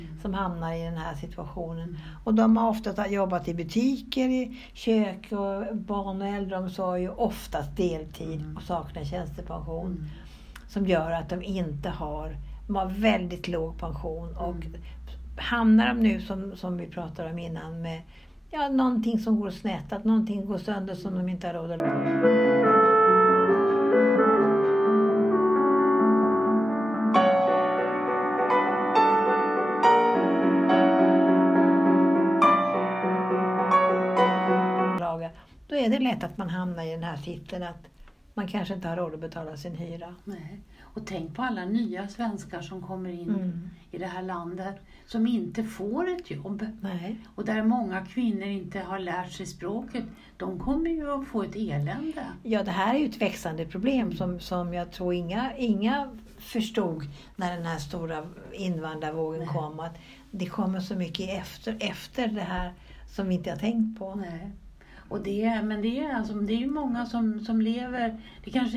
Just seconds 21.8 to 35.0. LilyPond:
<<
  \new Staff \with { instrumentName = "Clarinet" } { \time 3/4 \key d \major \tempo 4 = 69 r8 b'8 a'4 g'8 b'16 a'16 | g'4 fis'4. r8 | \key b \minor r2. | r2. |
r2. | }
  \new Staff \with { instrumentName = "Grand piano" } { \time 3/4 \key d \major r2. | r2. | \key b \minor <cis'' fis'' cis'''>4. <b' b''>8 <a' a''>4 | <ais' fis'' ais''>4 <fis' cis'' fis''>4. r8 |
<d'' b'' d'''>4. <cis'' cis'''>8 <b' fis'' b''>4 | }
  \new Staff \with { instrumentName = "Grand piano" } { \time 3/4 \key d \major cis,16 e'16 a16 cis16 b,,16 b16 fis16 fis,16 a,,16 cis'16 a16 e,16 | d,16 d'16 a16 a,16 d'16 cis'16 d'16 a16 a,16 a16 d'16 a16 | \key b \minor \tuplet 3/2 { b,,8 <b d' fis'>8 <b d' fis'>8 <b d' fis'>8 <b d' fis'>8 <b d' fis'>8 <b d' fis'>8 <b d' fis'>8 <b d' fis'>8 } | \tuplet 3/2 { ais,,8 <fis cis' e'>8 <fis cis' e'>8 <fis cis' e'>8 <fis cis' e'>8 <fis cis' e'>8 <fis cis' e'>8 <fis cis' e'>8 <fis cis' e'>8 } |
\tuplet 3/2 { b,,8 <fis b fis'>8 <fis b fis'>8 <fis b fis'>8 <fis b fis'>8 <fis b fis'>8 <fis b fis'>8 <fis b fis'>8 <fis b fis'>8 } | }
>>